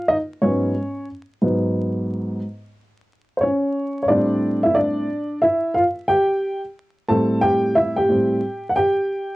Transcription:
0.09 D#4 D#5
0.42 G#2 F#3 B3 C#4 C#5
1.42 G#2 F#3 B3
3.37 C5 C#5
3.43 C#4
4.03 C#5
4.08 A2 G3 C4 D4 D5
4.63 E4 E5
4.75 D4 D5
5.42 E4 E5
5.74 F4 F5
6.08 G4 G5
7.08 A2 G3 C4 A4 A5
7.41 G4 G5
7.75 E4 E5
7.96 G4 G5
8.09 A2 G3 C4
8.69 F#5
8.76 G4 G5

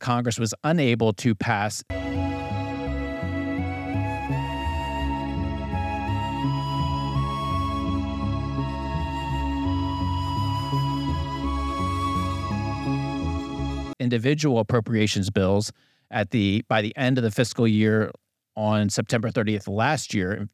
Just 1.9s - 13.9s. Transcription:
Already playing: C#2 F#2 C#4 B4 C#5 E5 D#6
2.14 F#2 G#5
2.50 G#2
2.86 C#2 E4 E5
3.22 F#2
3.58 F#2 F#5
3.93 G#2 G#5
4.12 G#5
4.29 C#3 A#5
4.65 E2
5.00 C#2
5.36 F#2
5.72 F#2 G#5
6.08 G#2 A#5
6.44 C#3 B5
6.79 E2
7.15 C#2 C#6
7.50 F#2
7.86 F#2
8.22 G#2
8.58 C#3 A#5 D#6
8.94 E2
9.29 C#2
9.65 F#2 B5
9.83 G#5
10.01 F#2
10.36 G#2
10.72 C#3
11.08 E2
11.43 C#2 C#6
11.79 F#2
12.15 F#2
12.50 G#2 G#5
12.86 C#3
13.22 E2
13.58 C#2

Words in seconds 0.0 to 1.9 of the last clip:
Congress was unable to pass